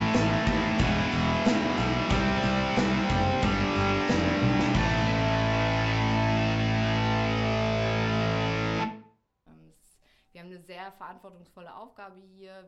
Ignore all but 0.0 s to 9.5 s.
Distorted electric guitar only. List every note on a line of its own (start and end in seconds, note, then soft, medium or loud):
0.00 0.78 A2 medium
0.00 0.79 E3 medium
0.00 0.80 A3 loud
0.80 2.10 E2 medium
0.80 2.10 B2 medium
0.80 2.11 E3 medium
2.10 3.40 C3 medium
2.10 3.41 G3 medium
2.10 3.41 C4 medium
3.43 4.72 G2 medium
3.43 4.73 D3 medium
3.43 4.74 G3 medium
4.74 8.78 A2 medium
4.74 8.80 E3 medium
4.74 8.82 A3 loud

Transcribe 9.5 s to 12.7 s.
Ähm, es, wir haben eine sehr verantwortungsvolle Aufgabe hier.